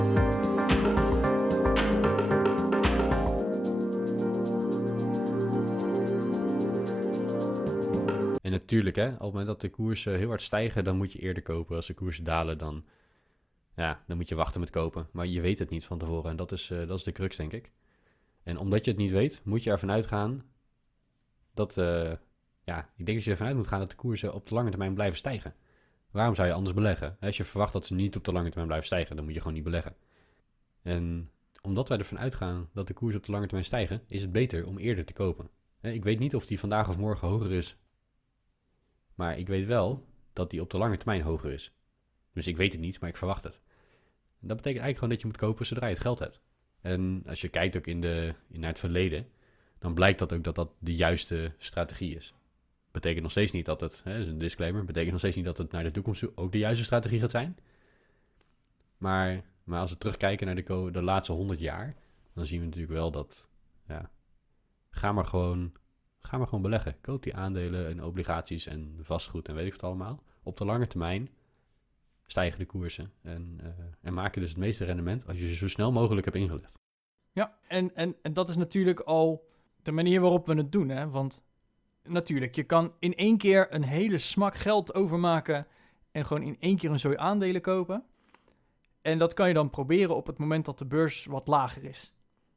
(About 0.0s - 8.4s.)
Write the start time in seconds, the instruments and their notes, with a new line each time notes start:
Already playing: log drum bass G#2, tine electric piano G#3 C4 D4 G4 A#4, analog synth pad G#3 C4 G4
0.05 shaker
0.15 tine electric piano G#3 C4 D4 G4, synth stab G4 A#4 C5 D5, kick, low conga, shaker
0.19 tine electric piano C5
0.31 shaker
0.43 high conga, shaker
0.57 tine electric piano G#3 C4 D4 G4, synth stab G4 A#4 C5 D5, shaker
0.61 tine electric piano A#4
0.70 log drum bass G#1, kick, clap, high conga, shaker
0.84 tine electric piano G#3 C4 D4 G4, cross-stick, shaker
0.88 tine electric piano A#4
0.97 log drum bass G#1, synth stab G4 A#4 C5 D5, open hi-hat, high conga, low conga, shaker
1.11 log drum bass A#1, shaker
1.23 tine electric piano G#3 C4 D4 G4 C5, synth stab G4 A#4 C5 D5, low conga, shaker
1.39 shaker
1.49 tine electric piano G#3 C4 D4 G4 C5, high conga, shaker
1.65 log drum bass G#1, synth stab G4 A#4 C5 D5, shaker
1.77 clap, shaker
1.91 tine electric piano G#3 C4 D4 G4 A#4, high conga, shaker
2.04 log drum bass G#2, synth stab G4 A#4 C5 D5, cross-stick, low conga, shaker
2.19 cross-stick, shaker
2.30 tine electric piano G#3 C4 D4 G4 A#4, synth stab G4 A#4 C5 D5, low conga, shaker
2.45 cross-stick, shaker
2.58 high conga, shaker
2.71 tine electric piano G#3 C4 D4 G4, synth stab G4 A#4 C5 D5, cross-stick, shaker
2.75 tine electric piano C5
2.84 log drum bass A#1, tine electric piano D5 F5, clap, high conga, shaker
2.99 tine electric piano D#5 G5, cross-stick, shaker
3.11 log drum bass G#1, synth stab G4 A#4 C5 D5, tine electric piano G#5, open hi-hat, high conga, low conga, shaker
3.26 log drum bass G#1, tine electric piano C5 D#5, shaker
3.37 analog synth pad A#2 A#3 C4 D4 G4, tine electric piano G3 A#3 D4 F4 A#4, shaker
3.53 shaker
3.63 tine electric piano G3 A#3 D4 F4, shaker
3.67 tine electric piano A#4
3.80 shaker
3.92 shaker
4.06 shaker
4.17 tine electric piano G3 A#3 D4 F4, shaker
4.21 tine electric piano A#4
4.33 shaker
4.45 shaker
4.60 shaker
4.72 shaker
4.87 shaker
4.99 shaker
5.14 shaker
5.26 shaker
5.40 shaker
5.51 tine electric piano G3 A#3 D4 F4 A#4, shaker
5.67 shaker
5.78 tine electric piano G3 A#3 D4 F4, shaker
5.82 tine electric piano A#4
5.94 shaker
6.06 shaker
6.21 shaker
6.32 tine electric piano G3 A#3 D4 F4, shaker
6.36 tine electric piano G#4
6.42 tine electric piano A#4
6.48 shaker
6.60 shaker
6.74 shaker
6.86 tine electric piano G4 A#4, shaker
7.01 shaker
7.13 tine electric piano C5, shaker
7.28 tine electric piano A#4 D5, shaker
7.40 tine electric piano C5, shaker
7.55 tine electric piano G4 A#4, shaker
7.66 analog synth pad G#2 G#3 G4, tine electric piano G#3 C4 D4 G4, low conga, shaker
7.70 tine electric piano A#4
7.82 shaker
7.92 tine electric piano G#3 C4 D4 G4 C5, high conga, shaker
8.08 cross-stick, shaker
8.21 shaker
8.35 high conga, shaker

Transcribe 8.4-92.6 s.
En natuurlijk, hè, op het moment dat de koersen heel hard stijgen, dan moet je eerder kopen. Als de koersen dalen, dan, ja, dan moet je wachten met kopen. Maar je weet het niet van tevoren en dat is, eh, dat is de crux, denk ik. En omdat je het niet weet, moet je ervan uitgaan dat, eh, ja, ik denk dat je ervan uit moet gaan dat de koersen op de lange termijn blijven stijgen. Waarom zou je anders beleggen? Als je verwacht dat ze niet op de lange termijn blijven stijgen, dan moet je gewoon niet beleggen. En omdat wij ervan uitgaan dat de koers op de lange termijn stijgen, is het beter om eerder te kopen. Ik weet niet of die vandaag of morgen hoger is. Maar ik weet wel dat die op de lange termijn hoger is. Dus ik weet het niet, maar ik verwacht het. En dat betekent eigenlijk gewoon dat je moet kopen zodra je het geld hebt. En als je kijkt ook in de, in naar het verleden, dan blijkt dat ook dat dat de juiste strategie is. Betekent nog steeds niet dat het, hè, is een disclaimer, betekent nog steeds niet dat het naar de toekomst toe ook de juiste strategie gaat zijn. Maar, maar als we terugkijken naar de, de laatste 100 jaar, dan zien we natuurlijk wel dat, ja, ga maar gewoon, ga maar gewoon beleggen. Koop die aandelen en obligaties en vastgoed en weet ik wat allemaal. Op de lange termijn stijgen de koersen en, eh, en maak je dus het meeste rendement als je ze zo snel mogelijk hebt ingelegd. Ja, en, en, en dat is natuurlijk al de manier waarop we het doen. Hè? Want natuurlijk, je kan in één keer een hele smak geld overmaken en gewoon in één keer een zooi aandelen kopen. En dat kan je dan proberen op het moment dat de beurs wat lager is.